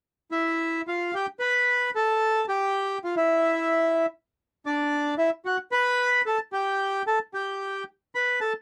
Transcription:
\new Staff \with { instrumentName = "Bandoneon" } { \time 4/4 \key e \phrygian \tempo 4 = 111 r8 <e' e''>4 <f' f''>8 <g' g''>8 <b' b''>4 <a' a''>8~ | <a' a''>8 <g' g''>4 <f' f''>16 <e' e''>4.~ <e' e''>16 r8 | r8 <d' d''>4 <e' e''>8 <fis' fis''>8 <b' b''>4 <a' a''>8 | <g' g''>4 <a' a''>8 <g' g''>4 r8 <b' b''>8 <a' a''>8 | }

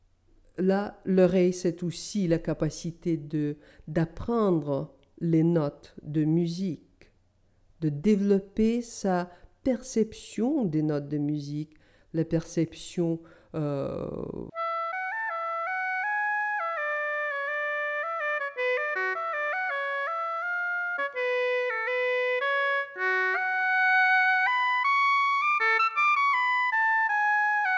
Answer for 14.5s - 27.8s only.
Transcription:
\new Staff \with { instrumentName = "Oboe" } { \time 3/4 \key fis \minor \tempo 4 = 82 e''8 fis''16 a''16 e''8 fis''8 gis''8. e''16 | d''8. cis''16 d''8. e''16 d''16 cis''16 b'16 d''16 | fis'16 e''16 d''16 fis''16 cis''8 e''8 f''8. cis''16 | b'8. a'16 b'8. cis''8. fis'8 |
fis''4. b''8 cis'''8. d'''16 | a'16 e'''16 d'''16 cis'''16 b''8 a''8 gis''8. fis''16 | }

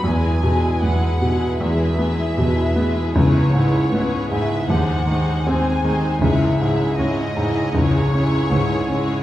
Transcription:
<<
  \new Staff \with { instrumentName = "Violin section" } { \time 4/4 \key cis \minor \tempo 4 = 78 gis''4 fis''4 e''2 | cis''4. e''8 fis''4 gis''4 | e''4 dis''4 cis''2 | }
  \new Staff \with { instrumentName = "Violin section" } { \time 4/4 \key cis \minor <gis' b'>8 <gis' b'>8 <gis' b'>8 <gis' b'>8 <gis' b'>8 <gis' b'>8 <gis' b'>8 <gis' b'>8 | <gis' b'>8 <gis' b'>8 <gis' b'>8 <gis' b'>8 <gis' bis'>8 <gis' bis'>8 <gis' bis'>8 <gis' bis'>8 | <gis' cis''>8 <gis' cis''>8 <gis' cis''>8 <gis' cis''>8 <gis' cis''>8 <gis' cis''>8 <gis' cis''>8 <gis' cis''>8 | }
  \new Staff \with { instrumentName = "Viola section" } { \time 4/4 \key cis \minor <gis e'>8 <gis e'>8 <gis e'>8 <gis e'>8 <gis e'>8 <gis e'>8 <gis e'>8 <gis e'>8 | <gis e'>8 <gis e'>8 <gis e'>8 <gis e'>8 <gis dis'>8 <gis dis'>8 <gis dis'>8 <gis dis'>8 | <gis e'>8 <gis e'>8 <gis e'>8 <gis e'>8 <gis e'>8 <gis e'>8 <gis e'>8 <gis e'>8 | }
  \new Staff \with { instrumentName = "Grand piano" } { \clef bass \time 4/4 \key cis \minor e,8 b,8 b8 b,8 e,8 b8 b,8 b8 | cis,8 gis,8 b8 gis,8 dis,8 dis8 bis8 dis8 | cis,8 gis,8 cis'8 gis,8 cis,8 cis'8 gis,8 cis'8 | }
  \new Staff \with { instrumentName = "Cello section" } { \clef bass \time 4/4 \key cis \minor e,4 e,4 e,4 e,4 | cis,4 cis,4 dis,4 dis,4 | cis,4 cis,4 cis,4 cis,4 | }
>>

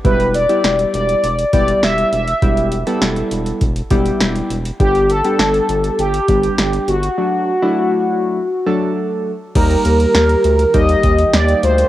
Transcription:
<<
  \new Staff \with { instrumentName = "Analog polysynth" } { \time 4/4 \key e \minor \tempo 4 = 101 b'8 d''4 d''4 d''8 e''8 e''8~ | e''8 r2. r8 | g'8 a'4. g'4. fis'8~ | fis'2. r4 |
bes'2 ees''4 d''8 c''8 | }
  \new Staff \with { instrumentName = "Synth keys" } { \time 4/4 \key e \minor <g b e' g'>8 r16 <g b e' g'>4~ <g b e' g'>16 r8 <g b e' g'>4 r8 | <g b e' g'>8 r16 <g b e' a'>4~ <g b e' a'>16 r8 <g b e' g'>4 r8 | <g b d' g'>8 r16 <g b d' g'>4~ <g b d' g'>16 r8 <g b d' g'>4 r8 | <fis a d' fis'>8 r16 <fis a d' e'>4~ <fis a d' e'>16 r8 <fis a d' a'>4 r8 |
<g bes ees' g'>4. r8 <g bes ees' g'>4. r8 | }
  \new Staff \with { instrumentName = "Analog synth pad" } { \clef bass \time 4/4 \key e \minor r1 | r1 | r1 | r1 |
<ees g bes g'>1 | }
  \new Staff \with { instrumentName = "Analog synth bass" } { \clef bass \time 4/4 \key e \minor e,,4 e,,8 e,,8 e,,8 e,,8 e,,8 e,,8 | e,,4 e,,8 e,,8 e,,8 e,,8 e,,8 e,,8 | g,,4 g,,8 g,,8 g,,8 g,,8 g,,8 g,,8 | r1 |
ees,8 ees,8 ees,8 d,8 ees,8 ees,8 ees,8 d,8 | }
  \new DrumStaff \with { instrumentName = "Drums" } \drummode { \time 4/4 <hh bd>16 hh16 hh16 hh16 <hh sn>16 hh16 hh16 hh16 hh16 hh16 <hh bd>16 hh16 <hh sn>16 hh16 hh16 hh16 | <hh bd>16 hh16 hh16 hh16 <hh sn>16 hh16 hh16 hh16 <hh bd>16 hh16 <hh bd>16 hh16 <hh sn>16 hh16 hh16 hh16 | <hh bd>16 hh16 hh16 hh16 <hh sn>16 hh16 hh16 hh16 hh16 hh16 <hh bd>16 hh16 <hh sn>16 hh16 hh16 hh16 | r4 r4 r4 r4 |
<cymc hh bd>16 hh16 hh16 hh16 <hh sn>16 hh16 hh16 hh16 <hh bd>16 hh16 <hh bd>16 hh16 <hh sn>16 hh16 hh16 hh16 | }
>>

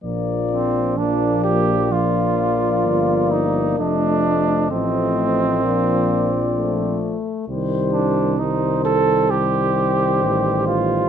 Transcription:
<<
  \new Staff \with { instrumentName = "Cornet" } { \time 4/4 \key bes \major \tempo 4 = 65 d''4 d''4 d''2 | ees''4 ees''4 d''4. r8 | c''4 c''4 c''2 | }
  \new Staff \with { instrumentName = "Trumpet" } { \time 4/4 \key bes \major r8 c'8 d'8 g'8 f'4. ees'8 | d'4 c'2~ c'8 r8 | r8 d'8 ees'8 a'8 g'4. f'8 | }
  \new Staff \with { instrumentName = "French horn" } { \time 4/4 \key bes \major bes4 bes4 bes2 | a4 a4 bes8 r8 a4 | g4 g4 g2 | }
  \new Staff \with { instrumentName = "Trombone" } { \clef bass \time 4/4 \key bes \major f4 f4 f2 | f4 f4 f4. r8 | ees4 ees4 ees2 | }
  \new Staff \with { instrumentName = "Tuba" } { \clef bass \time 4/4 \key bes \major bes,,2. g,,4 | f,,4 a,,4 bes,,4. r8 | c,2. a,,4 | }
>>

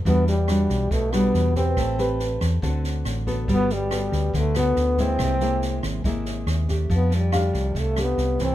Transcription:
<<
  \new Staff \with { instrumentName = "Grand piano" } { \time 4/4 \key e \minor \tempo 4 = 140 r1 | r1 | r1 | r1 |
r4 f''2. | }
  \new Staff \with { instrumentName = "Nylon-string guitar" } { \time 4/4 \key e \minor << { <g d' fis'>8 r8 <g d' fis'>4. <g d' fis'>4 <c' g' b'>8~ | <c' g' b'>8 <c' g' b'>4. <c' fis' a'>4. <b fis' a'>8~ | <b fis' a'>4 <b fis' a'>4. <b fis' a'>4 <gis ais e'>8~ | <gis ais e'>8 <gis bes e'>4. <gis bes e'>4. <a d' g'>8~ |
<a d' g'>4 <a d' g'>4. <a d' g'>4 <e a c'>8 | } \\ { e2 b,2 | a2 d2 | g2 d2 | c2 c2 |
f2 c2 | } >> }
  \new Staff \with { instrumentName = "Trombone" } { \time 4/4 \key e \minor b8 g4. a8 b4 c'8~ | c'4. r2 r8 | b8 g4. a8 b4 c'8~ | c'4. r2 r8 |
b8 g4. a8 b4 c'8 | }
  \new Staff \with { instrumentName = "Fingered electric bass" } { \clef bass \time 4/4 \key e \minor e,4. b,,8 b,,4 e,4 | a,,4. e,8 d,4 a,,4 | g,,4. d,8 d,4 d,4 | c,4. gis,,8 gis,,4 dis,4 |
f,4. c,8 c,4 c,4 | }
  \new DrumStaff \with { instrumentName = "Drums" } \drummode { \time 4/4 <bd sn>8 sn8 <ss sn>8 <bd sn>8 <bd sn>8 <ss sn>8 sn8 <bd sn>8 | <bd ss sn>8 sn8 sn8 <bd ss sn>8 <bd sn>8 sn8 <ss sn>8 <bd sn>8 | <bd sn>8 sn8 <ss sn>8 <bd sn>8 <bd sn>8 <ss sn>8 sn8 <bd sn>8 | <bd ss sn>8 sn8 sn8 <bd ss sn>8 <bd sn>8 sn8 <ss sn>8 <bd sn>8 |
<bd sn>8 sn8 <ss sn>8 <bd sn>8 <bd sn>8 <ss sn>8 sn8 <bd sn>8 | }
>>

